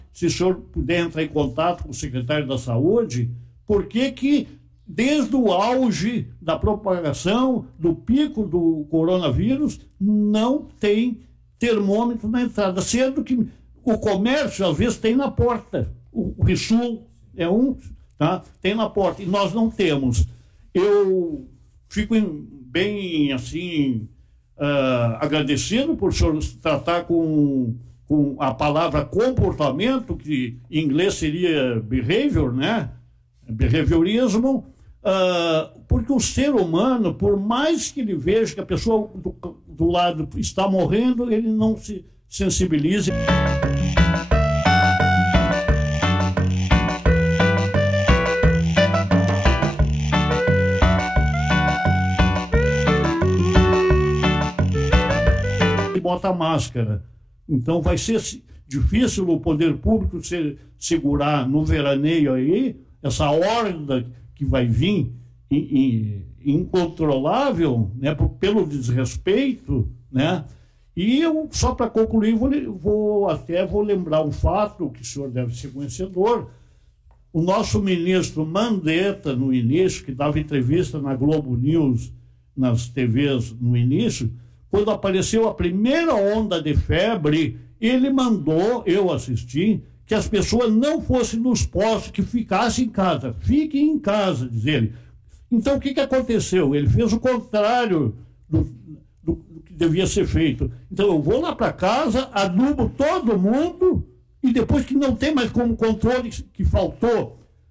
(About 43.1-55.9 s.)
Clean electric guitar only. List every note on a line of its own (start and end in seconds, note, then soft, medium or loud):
43.28 43.52 C#4 medium
43.28 43.52 E4 medium
43.28 43.52 A4 medium
43.97 44.21 C#4 medium
43.97 44.21 E4 loud
43.97 44.21 B4 medium
44.66 44.90 D4 medium
44.66 44.90 F#4 medium
44.66 44.90 A4 medium
45.34 45.58 D4 medium
45.34 45.58 F#4 medium
45.34 45.58 B4 medium
46.02 46.27 D4 medium
46.02 46.27 F#4 medium
46.02 46.27 A4 medium
46.71 46.95 D4 loud
46.71 46.95 F#4 loud
46.71 46.96 B4 medium
47.40 47.64 E4 medium
47.40 47.64 G4 medium
47.40 47.64 B4 medium
48.08 48.32 E4 medium
48.08 48.32 G4 medium
48.08 48.33 C#5 medium
48.77 49.01 E4 medium
48.77 49.01 G4 medium
48.77 49.01 B4 medium
49.45 49.69 E4 medium
49.45 49.70 G4 medium
49.45 49.70 B4 medium
50.13 50.37 D4 medium
50.13 50.38 F#4 medium
50.13 50.38 A4 loud
50.82 51.06 D4 medium
50.82 51.06 F#4 medium
50.82 51.06 B4 medium
51.51 51.75 D4 medium
51.51 51.75 F#4 medium
51.51 51.75 B4 medium
52.19 52.43 D4 medium
52.19 52.43 F#4 medium
52.19 52.43 B4 loud
52.87 53.11 D4 medium
52.87 53.11 F#4 medium
52.87 53.12 A4 medium
53.55 53.79 D4 medium
53.55 53.80 F#4 medium
53.55 53.80 A4 medium
54.23 54.48 D4 medium
54.23 54.48 F#4 medium
54.23 54.48 A4 loud
54.92 55.17 D4 medium
54.92 55.17 F#4 medium
54.92 55.17 A4 medium
55.61 55.85 D4 medium
55.61 55.85 G4 medium
55.61 55.85 B4 medium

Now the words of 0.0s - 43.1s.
Se o senhor puder entrar em contato com o secretário da Saúde, por que que desde o auge da propagação, do pico do coronavírus, não tem termômetro na entrada, sendo que o comércio às vezes tem na porta. O, o é um, tá? Tem na porta e nós não temos. Eu fico bem assim uh, agradecido por o senhor tratar com, com a palavra comportamento, que em inglês seria behavior, né? Behaviorismo, uh, porque o ser humano, por mais que ele veja que a pessoa do, do lado está morrendo, ele não se sensibiliza